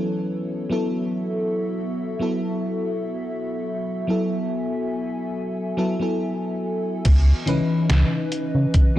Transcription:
Already playing: ambient pad E3 C#4 B4 C#5, fm electric piano F#3 B3 E4 A4
0.29 ambient pad B3 F#4 A4 E5
0.70 fm electric piano F#3 B3 E4 A4
2.19 fm electric piano F#3 B3 E4 A4
3.67 ambient pad G#5
4.07 fm electric piano F#3 B3 E4 A4
5.77 fm electric piano F#3 B3 E4 A4
5.99 fm electric piano F#3 B3 E4 A4
7.05 analog synth bass C#2, ambient pad E3 C#4 B4 D#5, kick, closed hi-hat, crash
7.46 analog synth bass C#2, fm electric piano E3 C#4 D#4 B4, closed hi-hat
7.90 analog synth bass C#2, snare, closed hi-hat
8.32 closed hi-hat
8.55 analog synth bass C#3
8.74 analog synth bass C#3, kick, closed hi-hat
8.96 fm electric piano E3

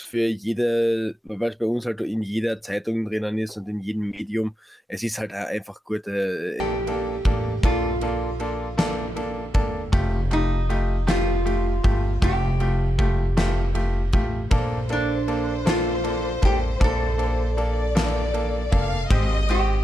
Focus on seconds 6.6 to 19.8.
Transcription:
Already playing: upright bass A#1, grand piano A#3 D4 A4, resonator guitar played with a steel bar G4
6.87 grand piano A#3 D4 A4, ride
7.25 upright bass A1, grand piano A#3 D4 A4, kick, ride
7.63 upright bass A#1, grand piano A#3 D4 A4, resonator guitar played with a steel bar F4, kick, ride
8.01 grand piano A#3 D4 A4, ride
8.40 grand piano A#3 D4 A4, ride
8.77 grand piano A#3 D4 A4, snare, ride
9.16 grand piano A#3 D4 A4, ride
9.54 upright bass G1, grand piano A#3 D4 A4, kick, ride
9.92 upright bass F1, grand piano A3 F4 G4, kick, ride
10.31 grand piano A3 F4 G4, resonator guitar played with a steel bar D#4, ride
10.69 grand piano A3 F4 G4, ride
11.07 grand piano A3 F4 G4, resonator guitar played with a steel bar F4, snare, ride
11.45 grand piano A3 F4 G4, ride
11.84 upright bass G1, grand piano A3 F4 G4, kick, ride
12.22 upright bass F1, grand piano A3 F4 G4, resonator guitar played with a steel bar G4, kick, ride
12.60 grand piano A3 F4 G4, ride
12.98 grand piano A3 F4 G4, kick, ride
13.37 grand piano A3 F4 G4, snare, ride
13.75 grand piano A3 F4 G4, ride
14.13 upright bass A1, grand piano A3 F4 G4, kick, ride
14.51 upright bass A#1, grand piano A#3 D4 A4, violin section C5, kick, ride
14.89 grand piano A#3 D4 A4, resonator guitar played with a steel bar D4, ride
15.28 grand piano A#3 D4 A4, ride
15.65 grand piano A#3 D4 A4, resonator guitar played with a steel bar F4, snare, ride
16.04 grand piano A#3 D4 A4, ride
16.42 upright bass A1, grand piano A#3 D4 A4, resonator guitar played with a steel bar G4, kick, ride
16.80 upright bass A#1, grand piano A#3 D4 A4, kick, ride
16.84 resonator guitar played with a steel bar A4
17.18 grand piano A#3 D4 A4, ride
17.57 grand piano A#3 D4 A4, violin section D5, ride
17.95 grand piano A#3 D4 A4, snare, ride
18.34 grand piano A#3 D4 A4, ride
18.72 upright bass F1, grand piano A#3 D4 A4, violin section F5, kick, ride
19.09 upright bass G#1, grand piano G#3 C4 G4, violin section D#5, kick, ride
19.49 grand piano G#3 C4 G4, resonator guitar played with a steel bar G4, ride

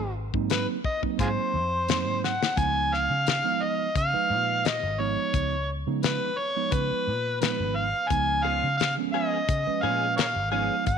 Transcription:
Already playing: fingered electric bass G#1, harmonica C5
0.34 fingered electric bass G#2, tine electric piano F#3 A#3 C4 D#4, kick
0.50 harmonica B4, snare, closed hi-hat
0.84 harmonica D#5, kick
1.02 tine electric piano F#3 A#3 C4 D#4, kick
1.19 fingered electric bass G#2, harmonica F4 G#4 C5, kick, closed hi-hat
1.38 muted fingered electric bass stroke
1.54 fingered electric bass F2
1.88 tine electric piano F#3 A#3 C4 D#4, snare, closed hi-hat
2.07 fingered electric bass G#2
2.24 harmonica F#5, snare
2.43 snare
2.57 fingered electric bass C#2, tine electric piano F3 G#3 B3 D#4, harmonica G#5, kick, closed hi-hat
2.94 harmonica F5, snare
3.10 fingered electric bass C#3
3.27 snare, closed hi-hat
3.44 tine electric piano F3 G#3 B3 D#4
3.63 harmonica D#5
3.95 fingered electric bass C#3, harmonica F5, kick, closed hi-hat
4.13 tine electric piano F3 G#3 D#4 B4, muted fingered electric bass stroke
4.30 fingered electric bass A#2
4.65 harmonica D#5, snare, closed hi-hat
4.83 fingered electric bass G#1
4.99 tine electric piano F3 G#3 B3 D#4, harmonica C#5
5.34 fingered electric bass C#2, kick, closed hi-hat
5.87 fingered electric bass C#3, tine electric piano F3 G#3 B3 D#4
6.03 harmonica B4, snare, closed hi-hat
6.38 harmonica C#5
6.56 tine electric piano F3 G#3 B3 D#4
6.72 fingered electric bass C#3, harmonica B4, kick, closed hi-hat
6.91 muted fingered electric bass stroke
7.07 fingered electric bass A#2
7.41 tine electric piano F3 G#3 B3 D#4, harmonica B4, snare, closed hi-hat
7.60 fingered electric bass G#1
7.76 harmonica F5
8.09 fingered electric bass C#2, tine electric piano F3 G#3 B3 D#4, harmonica G#5, kick, closed hi-hat
8.44 clean electric guitar F3 B3 C#4 G#4, harmonica F5
8.63 fingered electric bass C#3
8.77 harmonica F5, snare, closed hi-hat
8.97 tine electric piano F3 G#3 B3 C#4
9.13 clean electric guitar F3 B3 C#4 G#4, harmonica D#5
9.49 fingered electric bass C#3, kick, closed hi-hat
9.67 tine electric piano F3 G#3 C#4 B4, muted fingered electric bass stroke
9.82 fingered electric bass A#2, clean electric guitar F3 B3 C#4 G#4, harmonica F5
10.17 harmonica A#4 C#5 F5, snare, closed hi-hat
10.36 fingered electric bass G#1
10.51 tine electric piano F3 G#3 B3 D#4, clean electric guitar F3 B3 C#4 G#4, harmonica F5
10.86 fingered electric bass G#1, harmonica F#5, kick, closed hi-hat

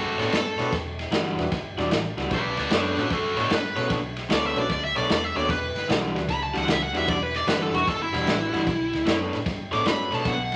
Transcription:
Already playing: fingered electric bass G2, lead electric guitar F#4 A4
0.19 fingered electric bass A2, overdriven electric guitar B3 D4 A4 C#5, lead electric guitar F#4, snare, ride
0.23 lead electric guitar A4
0.32 fingered electric bass G2, lead electric guitar A4, snare, ride
0.58 fingered electric bass B2, overdriven electric guitar B3 D4 A4 C#5, tonewheel organ D4 E4 F#4 G4 B4, snare, ride
0.72 fingered electric bass E1, kick, snare, ride
0.99 snare, ride
1.11 fingered electric bass G1, overdriven electric guitar E3 G3 D4 F#4, snare, ride
1.38 fingered electric bass E1, tonewheel organ D4 E4 F#4 G4 B4, snare, ride
1.52 fingered electric bass G1, kick, snare, ride
1.77 fingered electric bass E1, overdriven electric guitar E3 G3 D4 F#4, tonewheel organ D4 E4 F#4 G4 D5, snare, ride
1.91 fingered electric bass A1, snare, ride
2.17 fingered electric bass C#2, overdriven electric guitar E3 G3 D4 F#4, snare, ride
2.31 fingered electric bass B1, lead electric guitar B4 D5, kick, snare, ride
2.57 fingered electric bass D2, lead electric guitar B4 D5, snare, ride
2.70 fingered electric bass F#2, overdriven electric guitar B3 D4 A4 C#5, lead electric guitar D4 B4, snare, ride
2.97 fingered electric bass A2, tonewheel organ C#4 D4 F#4 A4 B4, lead electric guitar D4 B4, snare, ride
3.10 fingered electric bass G2, lead electric guitar F#4 A4, kick, snare, ride
3.37 fingered electric bass A2, overdriven electric guitar B3 D4 A4 C#5, lead electric guitar F#4 A4, snare, ride
3.50 fingered electric bass G2, lead electric guitar B4, snare, ride
3.76 fingered electric bass B2, overdriven electric guitar B3 D4 A4 C#5, tonewheel organ C#4 D4 F#4 A4 B4, snare, ride
3.90 fingered electric bass B1, kick, snare, ride
4.17 snare, ride
4.29 fingered electric bass D2, overdriven electric guitar B3 D4 A4 C#5, snare, ride
4.33 lead electric guitar D5
4.46 lead electric guitar E5
4.56 fingered electric bass B1, tonewheel organ C#4 D4 F#4 A4 B4, lead electric guitar D5, snare, ride
4.69 fingered electric bass D2, lead electric guitar D5, kick, snare, ride
4.84 lead electric guitar E5
4.96 fingered electric bass B1, overdriven electric guitar B3 D4 A4 C#5, lead electric guitar D5, snare, ride
5.09 fingered electric bass E2, lead electric guitar D5, snare, ride
5.24 lead electric guitar E5
5.35 fingered electric bass D#2, overdriven electric guitar B3 D4 A4 C#5, tonewheel organ D4 E4 F#4 G4 C#5, lead electric guitar D5, snare, ride
5.49 fingered electric bass E1, lead electric guitar B4, kick, snare, ride
5.75 fingered electric bass G1, snare, ride
5.88 fingered electric bass B1, overdriven electric guitar E3 G3 D4 F#4, snare, ride
6.15 fingered electric bass D2, tonewheel organ D4 E4 F#4 G4 B4, snare, ride
6.28 fingered electric bass C#2, lead electric guitar B5, kick, snare, ride
6.43 lead electric guitar A5
6.54 fingered electric bass D2, overdriven electric guitar E3 G3 D4 F#4, lead electric guitar F#5, snare, ride
6.68 fingered electric bass C#2, lead electric guitar E5, snare, ride
6.83 lead electric guitar F#5
6.93 fingered electric bass E2, overdriven electric guitar E3 G3 D4 F#4, tonewheel organ D4 E4 F#4 G4 B4, snare, ride
6.98 lead electric guitar E5
7.08 fingered electric bass E1, lead electric guitar D5, kick, snare, ride
7.23 lead electric guitar B4
7.34 lead electric guitar D5, snare, ride
7.47 fingered electric bass G1, overdriven electric guitar E3 G3 D4 F#4, lead electric guitar B4, snare, ride
7.62 lead electric guitar A4
7.73 fingered electric bass E1, tonewheel organ D4 E4 F#4 G4 B4, lead electric guitar F#4, snare, ride
7.87 fingered electric bass G1, lead electric guitar A4, kick, snare, ride
8.02 lead electric guitar E4
8.13 fingered electric bass E1, overdriven electric guitar E3 G3 D4 F#4, snare, ride
8.26 fingered electric bass A1, tonewheel organ D4 E4 F#4 G4 B4, snare, ride
8.53 fingered electric bass G1, overdriven electric guitar E3 G3 D4 F#4, snare, ride
8.67 fingered electric bass B1, kick, snare, ride
8.93 fingered electric bass D2, snare, ride
9.06 fingered electric bass F#2, overdriven electric guitar B3 D4 A4 C#5, snare, ride
9.33 fingered electric bass A2, snare, ride
9.46 fingered electric bass G2, kick, snare, ride
9.72 fingered electric bass A2, overdriven electric guitar B3 D4 A4 C#5, lead electric guitar D6, snare, ride
9.85 fingered electric bass G2, tonewheel organ C#4 D4 F#4 A4 B4, lead electric guitar B5, snare, ride
10.11 fingered electric bass B2, overdriven electric guitar B3 D4 A4 C#5, lead electric guitar A5, snare, ride
10.25 fingered electric bass B1, lead electric guitar F#5, kick, snare, ride
10.52 snare, ride

